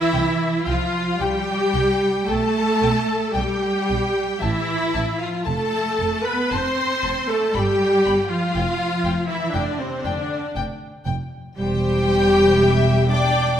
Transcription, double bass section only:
0.14 C2
0.67 C2
1.20 C2
1.75 C2
2.29 B1
2.82 B1
3.35 B1
3.89 B1
4.43 A1
4.95 A1
5.48 F1
6.00 F1
6.53 F1
7.04 F1
7.56 G1
8.07 G1
8.55 F1
9.04 F1
9.54 F1
10.06 F1
10.56 F1
11.07 F1
11.58 E1

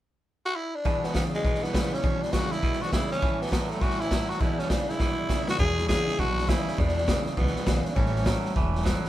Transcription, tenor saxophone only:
0.46 F#4
0.56 E4
0.75 D4
1.05 B3
1.16 B3
1.35 G#3
1.64 B3
1.93 C#4
2.23 D4
2.33 F#4
2.52 E4
2.82 F#4
2.93 E4
3.11 C#4
3.41 B3
3.52 B3
3.70 A3
3.82 F#4
4.01 E4
4.29 F#4
4.41 E4
4.59 C#4
4.69 D4
4.89 E4
5.50 F#4
5.59 G#4
5.88 G#4
6.19 F#4
6.50 E4
6.79 D4
7.38 B3
7.85 D4
7.96 C#4

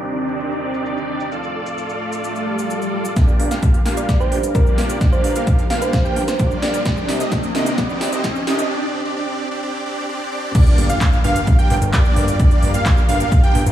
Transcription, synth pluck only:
3.97 D5
4.09 D5
4.20 C5
4.55 A#4
5.13 C5
5.82 C5
6.28 C5
6.63 D5

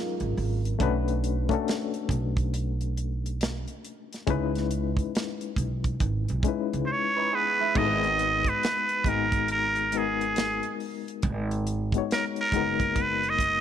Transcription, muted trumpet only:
6.86 C5
6.92 C#5
7.35 B4
7.78 D#5
8.49 B4
9.09 A#4
9.52 A#4
9.97 G#4
12.13 A#4
12.41 A#4
13.02 B4
13.29 D#5

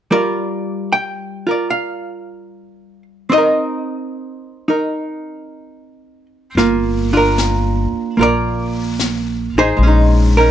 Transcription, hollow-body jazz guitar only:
0.11 G3 F4 A#4 D5
0.93 G5
1.47 F4 A#4
1.51 D5
1.70 F5
3.30 C4 D#5
3.34 D#4 A#4
4.68 D#4 A#4
6.57 A#3 F4
7.13 D4 F4
7.17 A#4
8.17 A#3 F4 A#4
8.23 D5
9.58 D#4 G#4 C5
9.77 G#3
9.83 C#4
9.87 D#4
10.37 C#4 D#4 A#4

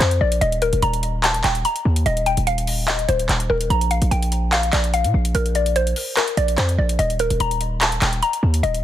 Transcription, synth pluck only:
0.00 C5
0.21 D5
0.41 D#5
0.62 A#4
0.83 A#5
1.24 A5
1.44 G5
1.65 A#5
2.06 D#5
2.26 G5
2.47 F5
2.88 D#5
3.09 C5
3.50 A#4
3.70 A#5
3.91 F5
4.11 G5
4.52 F5
4.73 D5
4.94 F5
5.35 A#4
5.55 D5
5.76 C5
6.17 A#4
6.37 D5
6.58 C5
6.79 D5
6.99 D#5
7.20 A#4
7.40 A#5
7.81 A5
8.02 G5
8.23 A#5
8.63 D#5

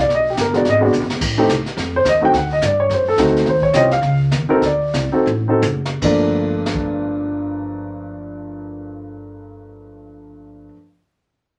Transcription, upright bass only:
0.09 B1
0.37 G1
0.65 G#1
0.93 A#1
1.03 G#1
1.12 E1
1.21 A1
1.49 C2
1.65 muted upright bass stroke
1.77 F2
2.05 D#2
2.33 D2
2.62 G2
2.89 F#2
3.18 D2
3.46 D#2
3.73 C2
4.02 C#2
4.31 D#2
4.50 muted upright bass stroke
4.62 D2
4.94 C2
5.13 muted upright bass stroke
5.26 A1
5.62 F#1
6.01 G1

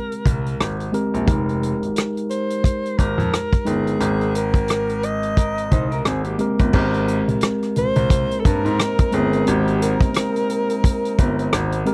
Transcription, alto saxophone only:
Already playing: A#4
2.30 C5
2.98 A#4
3.67 G#4
4.36 A#4
5.05 D#5
7.78 C5
8.40 A4
8.46 A#4
9.15 G#4
9.49 G4
9.83 A#4

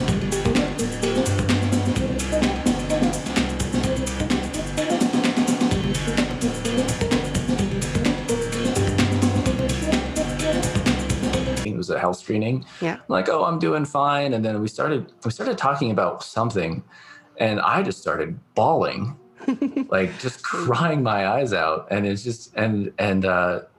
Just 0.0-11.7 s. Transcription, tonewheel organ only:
0.09 G3
0.21 G3
0.45 A#3
0.56 D4
0.79 A#3
1.03 A#3
1.15 C4
1.96 C4
2.09 C4
2.32 D#4
2.43 G4
2.66 D#4
2.90 D#4
3.02 F4
3.83 C4
3.96 C4
4.20 D#4
4.31 G4
4.54 D#4
4.77 D#4
4.90 F4
5.71 G3
5.84 G3
6.07 A#3
6.18 D4
6.42 A#3
6.65 A#3
6.77 C4
7.59 G3
7.71 G3
7.95 A#3
8.06 D4
8.29 A#3
8.52 A#3
8.65 C4
9.46 C4
9.59 C4
9.82 D#4
9.93 G4
10.16 D#4
10.39 D#4
10.52 F4
11.33 C4
11.46 C4

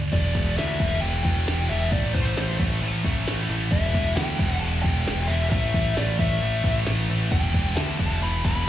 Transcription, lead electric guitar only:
0.13 D5
0.58 E5
1.01 G5
1.24 G5
1.69 E5
1.92 D5
2.14 C5
3.71 E5
4.15 G5
4.61 A5
4.82 G5
5.28 E5
5.50 E5
5.98 D5
6.20 E5
7.32 G5
7.76 A5
8.23 B5
8.46 B5

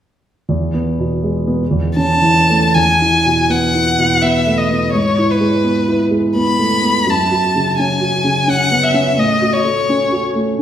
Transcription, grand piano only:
0.49 E2
0.74 B3
0.99 B2
1.24 G#3
1.47 B3
1.71 E2
1.96 C#4
2.22 E3
2.50 A3
2.76 E2
3.01 E4
3.25 B2
3.49 B3
3.74 E4
3.98 B2
4.22 B3
4.47 A3
4.70 B3
4.93 G#2
5.18 E4
5.40 G#3
5.64 B3
5.88 E4
6.11 G#3
6.35 B3
6.59 A3
6.83 B3
7.06 F#2
7.31 F#4
7.55 C#3
7.79 C#4
8.01 F#4
8.24 C#3
8.47 C#4
8.71 B3
8.94 C#4
9.17 A2
9.41 F#4
9.64 A3
9.89 C#4
10.12 F#4
10.35 A3
10.59 C#4

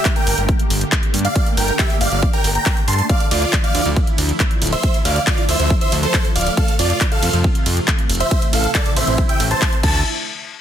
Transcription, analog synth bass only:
0.27 G1
0.38 G1
0.70 G1
1.14 G2
1.57 G1
2.01 G1
2.12 G1
2.44 G1
2.88 G2
3.31 D2
3.75 D2
3.86 D2
4.18 D2
4.62 D1
5.05 D2
5.49 D2
5.59 D2
5.92 D2
6.36 D1
6.79 F2
7.22 F2
7.33 F2
7.66 F2
8.09 F1
8.53 A1
8.96 A1
9.07 A1
9.40 A1
9.83 D2

